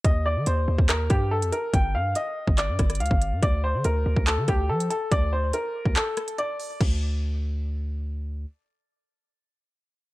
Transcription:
<<
  \new Staff \with { instrumentName = "Upright piano" } { \time 4/4 \key d \phrygian \tempo 4 = 142 ees''8 d''8 c''4 bes'8 g'8 a'8 bes'8 | g''8 f''8 ees''4 d''4 f''4 | d''8 c''8 bes'4 a'8 g'8 a'8 a'8 | d''8 c''8 bes'4 a'4 d''4 |
r1 | r1 | }
  \new Staff \with { instrumentName = "808-style bass" } { \clef bass \time 4/4 \key d \phrygian ees,8. ees16 ees,8 ees,16 ees,8. g,8. f,16 r8 | g,,8 g,8 r8. g,,8 g,16 g,,8 d,16 g,,8 g,16 | d,8. d16 d,8 d,16 d,8 d16 d,8 f8 r8 | d,4 r8. d,16 r2 |
d,1 | r1 | }
  \new DrumStaff \with { instrumentName = "Drums" } \drummode { \time 4/4 <hh bd>4 hh8. bd16 <hc hh>8 <hh bd ss>8 r16 hh16 hh8 | <hh bd>4 hh8. bd16 <hc hh>8 <hh bd ss>16 <hh ss>32 hh32 hh32 hh32 bd16 hh8 | <hh bd>4 hh8. bd16 <hc hh>8 <hh bd ss>8 r16 hh16 hh8 | <hh bd>4 hh8. bd16 <hc hh>8 <hh ss>16 hh16 hh8 hho8 |
<cymc bd>4 r4 r4 r4 | r4 r4 r4 r4 | }
>>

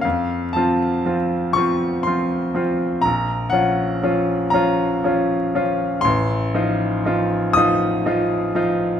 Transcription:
\new Staff \with { instrumentName = "Grand piano" } { \time 6/8 \key f \phrygian \tempo 4. = 40 << { f''8 a''4 des'''8 c'''4 | bes''8 ges''4 bes''4. | c'''4. ees'''4. | } \\ { f,8 <f c' f'>8 <f c' f'>8 <f c' f'>8 <f c' f'>8 <f c' f'>8 | bes,,8 <f des' f'>8 <f des' f'>8 <f des' f'>8 <f des' f'>8 <f des' f'>8 | a,,8 <f ees' f'>8 <f ees' f'>8 <f ees' f'>8 <f ees' f'>8 <f ees' f'>8 | } >> }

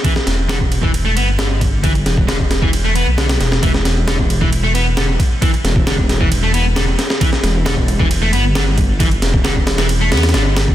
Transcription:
<<
  \new Staff \with { instrumentName = "Distorted electric guitar" } { \clef bass \time 4/4 \key e \minor \tempo 4 = 134 e16 r8. d16 r8 e16 r16 a16 b16 r16 d16 r8. | e16 r8. d16 r8 e16 r16 a16 b16 r16 d16 r8. | e16 r8. d16 r8 e16 r16 a16 b16 r16 d16 r8. | e16 r8. d16 r8 e16 r16 a16 b16 r16 d16 r8. |
e16 r8. d16 r8 e16 r16 a16 b16 r16 d16 r8. | e16 r8. d16 r8 e16 r16 a16 b16 r16 d16 r8. | }
  \new Staff \with { instrumentName = "Detuned saw bass" } { \clef bass \time 4/4 \key e \minor r8 e,,2 g,,4.~ | g,,8 e,,2~ e,,16 b,,8. e,,8 | e,,2.~ e,,8 r8 | r8 e,,2. r8 |
r8 e,,2 g,,4.~ | g,,8 e,,2 e,8 g,,4 | }
  \new DrumStaff \with { instrumentName = "Drums" } \drummode { \time 4/4 <bd cymr>16 sn16 <cymr sn>8 <cymr sn>16 bd16 cymr16 bd16 cymr8 cymr8 <cymr sn>8 <bd cymr>8 | <bd cymr>16 cymr16 <cymr sn>16 bd16 <cymr sn>16 bd16 <cymr sn>16 bd16 cymr8 cymr8 <cymr sn>16 <cymr sn>16 <cymr sn>16 sn16 | <bd cymr>16 sn16 <cymr sn>8 <cymr sn>16 bd16 cymr16 bd16 cymr8 cymr8 <cymr sn>8 <bd cymr>8 | <bd cymr>16 cymr16 <cymr sn>16 bd16 <cymr sn>16 bd16 <cymr sn>16 bd16 cymr8 cymr8 <cymr sn>8 <cymr sn>16 sn16 |
<bd cymr>16 sn16 <cymr sn>8 <cymr sn>16 bd16 cymr16 bd16 cymr8 cymr8 <cymr sn>8 <bd cymr>8 | <bd cymr>16 cymr16 <cymr sn>16 bd16 <cymr sn>16 bd16 <cymr sn>16 <cymr sn>16 cymr8 <cymr sn>32 <cymr sn>32 <cymr sn>32 <cymr sn>32 <cymr sn>8 <cymr sn>16 bd16 | }
>>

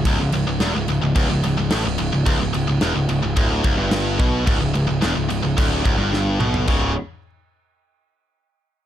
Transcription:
<<
  \new Staff \with { instrumentName = "Distorted electric guitar" } { \clef bass \time 4/4 \key cis \phrygian \tempo 4 = 108 cis,16 cis,16 cis,16 cis,16 e,16 cis,16 cis,16 cis,16 cis,16 cis,16 cis,16 cis,16 a,16 cis,16 cis,16 cis,16 | cis,16 cis,16 cis,16 cis,16 e,16 cis,16 cis,16 cis,16 d,8 cis,16 g,8. b,8 | cis,16 cis,16 cis,16 cis,16 e,16 cis,16 cis,16 cis,16 d,8 cis,16 g,8. b,8 | <cis, gis, cis>8 r2. r8 | }
  \new Staff \with { instrumentName = "Picked electric bass" } { \clef bass \time 4/4 \key cis \phrygian cis,,16 cis,,16 cis,,16 cis,,16 e,,16 cis,,16 cis,,16 cis,,16 cis,,16 cis,,16 cis,,16 cis,,16 a,,16 cis,,16 cis,,16 cis,,16 | cis,,16 cis,,16 cis,,16 cis,,16 e,,16 cis,,16 cis,,16 cis,,16 d,,8 cis,,16 g,,8. b,,8 | cis,,16 cis,,16 cis,,16 cis,,16 e,,16 cis,,16 cis,,16 cis,,16 d,,8 cis,,16 g,,8. b,,8 | cis,,8 r2. r8 | }
  \new DrumStaff \with { instrumentName = "Drums" } \drummode { \time 4/4 <cymc bd>8 cymc8 <cymc sn>8 cymc8 <cymc bd>8 cymc8 <cymc sn>8 cymc8 | <cymc bd>8 cymc8 <cymc sn>8 cymc8 <cymc bd>8 <cymc bd>8 <cymc sn>8 <cymc bd>8 | <cymc bd>8 cymc8 <cymc sn>8 cymc8 <cymc bd>8 <cymc bd>8 sn8 toml16 tomfh16 | <cymc bd>4 r4 r4 r4 | }
>>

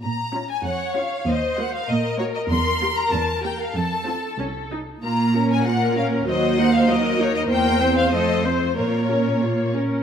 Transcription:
<<
  \new Staff \with { instrumentName = "Violin section" } { \time 2/4 \key bes \minor \tempo 4 = 96 bes''8. aes''16 ges''8 f''8 | ees''8 ges''16 f''16 ees''8 des''16 ees''16 | c'''8. bes''16 a''8 g''16 f''16 | a''4 r4 |
bes''8. aes''16 ges''8 f''8 | ees''8 ges''16 f''16 ees''8 des''16 ees''16 | g''8. f''16 ees''8 c''8 | bes'4 r4 | }
  \new Staff \with { instrumentName = "Violin section" } { \time 2/4 \key bes \minor r4 des''4 | c''4 bes'4~ | bes'2 | a'4. r8 |
r4 bes'4 | c''4 bes'4 | c''2 | des''4. r8 | }
  \new Staff \with { instrumentName = "Viola section" } { \time 2/4 \key bes \minor r8 <des' f'>8 r8 <des' f'>8 | r8 <bes ges'>8 r8 <bes ges'>8 | r8 <bes g'>8 r8 <bes g'>8 | r8 <c' f'>8 des'8 ees'8 |
<bes f'>8 <des' bes'>8 <bes f'>8 <des' bes'>8 | <ges ges'>8 <bes ees'>8 <ges ges'>8 <bes ees'>8 | <bes bes'>8 <c' c''>8 <a a'>8 <c' c''>8 | <bes f'>8 <des' bes'>8 <bes f'>8 <des' bes'>8 | }
  \new Staff \with { instrumentName = "Cello section" } { \clef bass \time 2/4 \key bes \minor bes,4 f,4 | ees,4 bes,4 | e,4 e,4 | f,4 c,4 |
bes,2 | ees,2 | e,4 f,4 | bes,4. r8 | }
>>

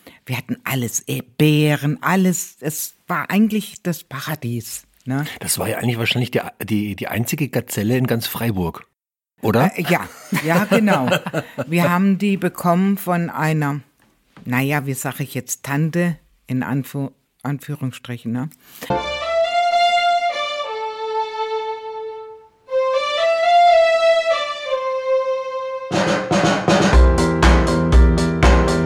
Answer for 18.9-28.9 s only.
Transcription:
<<
  \new Staff \with { instrumentName = "Violin section" } { \time 4/4 \key c \mixolydian \tempo 4 = 120 d''8 e''8 f''8 f''4~ f''16 d''8. a'8~ | a'2~ a'8 r4 c''8 | d''8 e''8 f''8 e''4~ e''16 d''8. c''8~ | c''2~ c''8 r4. |
r1 | }
  \new Staff \with { instrumentName = "Upright piano" } { \time 4/4 \key c \mixolydian r1 | r1 | r1 | r1 |
<e' g' bes' c''>8 <e' g' bes' c''>8 <e' g' bes' c''>8 <e' g' bes' c''>8 <e' g' bes' d''>8 <e' g' bes' d''>8 <e' g' bes' c''>8 <e' g' bes' d''>8 | }
  \new Staff \with { instrumentName = "Upright piano" } { \clef bass \time 4/4 \key c \mixolydian r1 | r1 | r1 | r1 |
e4. r2 r8 | }
  \new Staff \with { instrumentName = "Tine electric piano" } { \clef bass \time 4/4 \key c \mixolydian r1 | r1 | r1 | r1 |
e,8 e,8 e,8 e,8 e,8 e,8 e,8 e,8 | }
  \new DrumStaff \with { instrumentName = "Drums" } \drummode { \time 4/4 r4 r4 r4 r4 | r4 r4 r4 r4 | r4 r4 r4 r4 | r4 r4 sn16 sn8 sn16 sn8 sn16 sn16 |
<hh bd>8 hh8 <hc hh bd sn>8 hh8 <hh bd>8 hh8 <hc hh bd sn>8 hh8 | }
>>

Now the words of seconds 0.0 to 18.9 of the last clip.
wir hatten alles, äh, Beeren, alles. Es war eigentlich das Paradies. Ne? Das war ja eigentlich wahrscheinlich die, die, die einzige Gazelle in ganz Freiburg. Oder? Äh, ja, ja, genau. Wir haben die bekommen von einer, naja, wie sage ich jetzt, Tante, in Anfu Anführungsstrichen, ne?